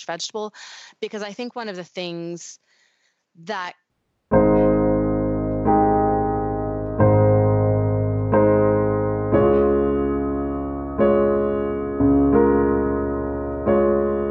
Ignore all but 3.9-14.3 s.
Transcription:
4.31 G#1 G#2 G#3 D#4 C5
5.65 G#3 D#4 G4
6.98 G#1 G#2 G#3 D#4 C5
8.32 G#3 D#4 C5
9.32 C#2 C#3 G#3 E4 C#5
9.39 F4
10.98 G#3 F4 C#5
12.00 C#2 C#3
12.32 G#3 F4 A#4
13.66 G#3 F4 C#5

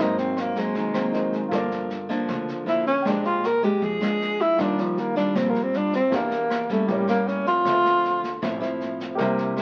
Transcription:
Already playing: D#4
0.00 G#1 G#2 F#3 A#3 C4 D#4 F#4 A#4 C5
0.18 C4, snare
0.37 A#3, cross-stick, snare
0.56 F#3 G#3 A#3 C4, kick, snare
0.75 D#2 D#3, kick, snare
0.94 F#3 A#3 C4, cross-stick, snare
1.12 D#4 F#4 A#4 C5, snare
1.32 kick, snare
1.49 G1 G2 F3 A#3 D4 F4 A4, kick, cross-stick, snare
1.53 A#4 D5
1.71 snare
1.90 snare
2.09 F3 A#3 D4, kick, snare
2.28 D2 D3, kick, cross-stick, snare
2.48 snare
2.66 F3 A#3 D4 E4, snare
2.86 C#4, kick, snare
3.02 A#1 A#2 G#3 D4 G4 C5 G5, kick, cross-stick, snare
3.08 D4 D5
3.24 F4, snare
3.44 A#4, cross-stick, snare
3.63 G#3 D4 G4, kick, snare
3.82 F2 F3 G#4, kick, snare
4.01 G#3 D4, cross-stick, snare
4.21 snare
4.40 E4, kick, snare
4.56 D#2 D#3 G3 D4 F4 G4, kick, cross-stick, snare
4.60 D4 A#4 D5
4.78 F3, snare
4.97 A#3, snare
5.16 G3 D4 F4, kick, snare
5.35 A#1 A#2 C4, kick, cross-stick, snare
5.49 A#3
5.55 snare
5.63 C4
5.73 G3 D4 F4, snare
5.93 C4, kick, snare
6.10 E2 E3 A#3 D4 E4 G4 A#4, kick, cross-stick, snare
6.15 A#3 D5
6.31 snare
6.50 cross-stick, snare
6.69 G3 A3 A#3 C#4, kick, snare
6.86 A1 A2 E4 G4, kick, snare
6.90 G3 A#4 C#5
7.08 G3 A#3 C#4, cross-stick, snare
7.27 C#4, snare
7.46 F3 C4 F4, kick, snare
7.65 D2 D3 A4 C5 E5, kick, cross-stick, snare
7.85 snare
8.04 snare
8.23 kick, snare
8.42 A1 A2 F3 C4 E4, kick, cross-stick, snare
8.60 F3 C4 E4, snare
8.80 snare
9.00 kick, snare
9.15 C2 C3 G3 G4 A#4, kick, cross-stick, snare
9.19 A#3 E4 C5 E5
9.38 snare
9.57 G3 A#3 E4, cross-stick, snare

